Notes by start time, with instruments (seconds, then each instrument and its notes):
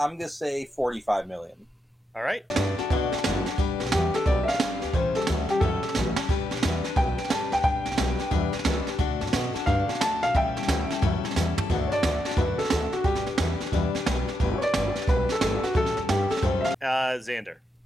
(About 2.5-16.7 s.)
Already playing: upright piano D5
2.51 snare
2.56 upright bass G2, steel-string acoustic guitar A3 D4 F#4 A4, snare, hi-hat pedal
2.78 steel-string acoustic guitar D4 F#4 A4, muted upright bass stroke, snare
2.90 upright bass B2, steel-string acoustic guitar D3 A3 D4 F#4 A4, kick, snare
3.12 steel-string acoustic guitar D4 F#4 A4, muted upright bass stroke, snare
3.18 snare
3.24 upright bass F#1, steel-string acoustic guitar A3 D4 F#4 A4, snare, hi-hat pedal
3.46 steel-string acoustic guitar D4 F#4 A4, muted upright bass stroke, snare
3.58 upright bass G1, steel-string acoustic guitar G3 D4 G4 B4, kick, snare
3.80 upright bass B1, steel-string acoustic guitar D4 G4 B4, snare
3.86 snare
3.92 upright bass E2, steel-string acoustic guitar G3 D4 G4 B4, upright piano G4, snare, hi-hat pedal
4.14 steel-string acoustic guitar D4 G4 B4, upright piano A4, muted upright bass stroke, snare
4.26 upright bass B1, steel-string acoustic guitar G3 D4 G4 B4, upright piano D5, kick, snare
4.43 upright piano E5
4.48 steel-string acoustic guitar D4 G4 B4, upright piano F5, snare
4.54 snare
4.60 upright bass G1, steel-string acoustic guitar G3 D4 G4 B4, snare, hi-hat pedal
4.82 upright bass D2, steel-string acoustic guitar D4 G4 B4, snare
4.93 upright bass A1, steel-string acoustic guitar A2 E3 G3 C#4 G4 A4, upright piano C5, kick, snare
5.15 upright bass C#2, steel-string acoustic guitar G3 C#4 G4 A4, upright piano A4, snare
5.21 snare
5.27 upright bass D2, steel-string acoustic guitar G3 C#4 G4 A4, snare, hi-hat pedal
5.49 steel-string acoustic guitar G3 C#4 G4 A4, upright piano G4, snare
5.60 upright bass F#2, steel-string acoustic guitar A2 E3 G3 C#4 G4 A4, upright piano A4, kick, snare
5.83 steel-string acoustic guitar G3 C#4 G4 A4, muted upright bass stroke, snare
5.89 snare
5.95 upright bass A1, steel-string acoustic guitar G3 C#4 G4 A4, snare, hi-hat pedal
6.16 steel-string acoustic guitar G3 C#4 G4 A4, muted upright bass stroke, snare
6.29 upright bass G1, steel-string acoustic guitar G3 D4 G4 B4, kick, snare
6.51 upright bass B1, steel-string acoustic guitar D4 G4 B4, snare
6.57 snare
6.63 upright bass E2, steel-string acoustic guitar G3 D4 G4 B4, snare, hi-hat pedal
6.84 steel-string acoustic guitar D4 G4 B4, muted upright bass stroke, snare
6.96 upright bass B1, steel-string acoustic guitar G3 D4 G4 B4, upright piano G5, kick, snare
7.18 steel-string acoustic guitar D4 G4 B4, muted upright bass stroke, snare
7.24 snare
7.30 upright bass G1, steel-string acoustic guitar G3 D4 G4 B4, upright piano A5, snare, hi-hat pedal
7.52 upright bass D2, steel-string acoustic guitar D4 G4 B4, upright piano G5, snare
7.63 upright bass G1, steel-string acoustic guitar G3 D4 G4 B4, upright piano G5, kick, snare
7.85 upright bass B1, steel-string acoustic guitar D4 G4 B4, snare
7.92 snare
7.97 upright bass B1, steel-string acoustic guitar G3 D4 G4 B4, snare, hi-hat pedal
8.19 steel-string acoustic guitar D4 G4 B4, snare
8.31 upright bass E2, steel-string acoustic guitar G3 D4 G4 B4, kick, snare
8.52 steel-string acoustic guitar D4 G4 B4, muted upright bass stroke, snare
8.59 snare
8.65 upright bass C#2, steel-string acoustic guitar G3 D4 G4 B4, snare, hi-hat pedal
8.86 steel-string acoustic guitar D4 G4 B4, muted upright bass stroke, snare
8.98 upright bass D2, steel-string acoustic guitar D3 A3 D4 F#4 A4, kick, snare
9.21 upright bass G2, steel-string acoustic guitar D4 F#4 A4, snare
9.27 snare
9.32 upright bass B2, steel-string acoustic guitar A3 D4 F#4 A4, snare, hi-hat pedal
9.54 steel-string acoustic guitar D4 F#4 A4, muted upright bass stroke, snare
9.66 upright bass G2, steel-string acoustic guitar D3 A3 D4 F#4 A4, upright piano F5, kick, snare
9.88 steel-string acoustic guitar D4 F#4 A4, muted upright bass stroke, snare
9.95 snare
10.01 upright bass D2, steel-string acoustic guitar A3 D4 F#4 A4, upright piano A5, snare, hi-hat pedal
10.23 upright bass B1, steel-string acoustic guitar D4 F#4 A4, upright piano F5, snare
10.34 upright bass A1, steel-string acoustic guitar A2 E3 G3 C#4 E4 A4, upright piano E5 G5, kick, snare
10.56 upright bass C#2, steel-string acoustic guitar G3 C#4 E4 A4, snare
10.63 snare
10.68 upright bass D2, steel-string acoustic guitar G3 C#4 E4 A4, snare, hi-hat pedal
10.90 steel-string acoustic guitar G3 C#4 E4 A4, muted upright bass stroke, snare
11.02 upright bass F#2, steel-string acoustic guitar A2 E3 G3 C#4 E4 A4, kick, snare
11.24 steel-string acoustic guitar G3 C#4 E4 A4, muted upright bass stroke, snare
11.31 snare
11.36 upright bass E2, steel-string acoustic guitar G3 C#4 E4 A4, snare, hi-hat pedal
11.58 steel-string acoustic guitar G3 C#4 E4 A4, muted upright bass stroke, floor tom
11.70 upright bass D2, steel-string acoustic guitar D3 A3 D4 F#4 A4, kick, snare
11.88 upright piano C#5
11.92 steel-string acoustic guitar D4 F#4 A4, upright piano D5, muted upright bass stroke, snare
12.03 upright bass D2, steel-string acoustic guitar A3 D4 F#4 A4, snare, hi-hat pedal
12.25 steel-string acoustic guitar D4 F#4 A4, muted upright bass stroke, snare
12.31 snare
12.37 upright bass F#2, steel-string acoustic guitar D3 A3 D4 F#4 A4, upright piano B4, kick, snare
12.58 steel-string acoustic guitar D4 F#4 A4, upright piano A4, muted upright bass stroke, snare
12.65 snare
12.70 upright bass D2, steel-string acoustic guitar A3 D4 F#4 A4, upright piano A4, snare, hi-hat pedal
12.92 steel-string acoustic guitar D4 F#4 A4, upright piano F#4, snare
13.04 upright bass G1, steel-string acoustic guitar G3 D4 G4 B4, upright piano G4, kick, snare
13.15 snare
13.26 upright bass D2, steel-string acoustic guitar D4 G4 B4, snare
13.38 upright bass E2, steel-string acoustic guitar G3 D4 G4 B4, snare, hi-hat pedal
13.60 steel-string acoustic guitar D4 G4 B4, muted upright bass stroke, snare
13.66 snare
13.72 upright bass E2, steel-string acoustic guitar G3 D4 G4 B4, kick, snare
13.94 steel-string acoustic guitar D4 G4 B4, muted upright bass stroke, snare
14.06 upright bass B1, steel-string acoustic guitar G3 D4 G4 B4, snare, hi-hat pedal
14.28 steel-string acoustic guitar D4 G4 B4, muted upright bass stroke, snare
14.40 upright bass G1, steel-string acoustic guitar G3 D4 G4 B4, kick, snare
14.58 steel-string acoustic guitar B4, upright piano C#5, snare
14.63 steel-string acoustic guitar D4 G4, upright piano D5, muted upright bass stroke
14.74 upright bass G1, steel-string acoustic guitar G3 D4 G4 B4, snare, hi-hat pedal
14.95 steel-string acoustic guitar D4 G4 B4, muted upright bass stroke, snare
15.02 snare
15.08 upright bass B1, steel-string acoustic guitar G3 D4 G4 B4, upright piano B4, kick, snare
15.29 steel-string acoustic guitar D4 G4 B4, upright piano A4, snare
15.35 snare
15.41 upright bass G1, steel-string acoustic guitar G3 D4 G4 B4, upright piano A4, snare, hi-hat pedal
15.63 steel-string acoustic guitar D4 G4 B4, upright piano F#4, muted upright bass stroke, snare
15.75 upright bass A1, steel-string acoustic guitar A2 E3 G3 C#4 G4 A4, upright piano A4, kick, snare
15.86 snare
15.97 upright bass E2, steel-string acoustic guitar G3 C#4 G4 A4, snare
16.09 upright bass G2, steel-string acoustic guitar G3 C#4 G4 A4, upright piano G4, snare, hi-hat pedal
16.30 steel-string acoustic guitar G3 C#4 G4 A4, upright piano A4, muted upright bass stroke, snare
16.37 snare
16.42 upright bass F#2, steel-string acoustic guitar A2 E3 G3 C#4 G4 A4, upright piano C5, kick, snare
16.61 steel-string acoustic guitar G4 A4, upright piano E5, muted upright bass stroke, snare
16.65 steel-string acoustic guitar G3 C#4, upright piano F5
16.70 snare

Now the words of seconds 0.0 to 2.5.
I'm gonna say forty-five million. All right.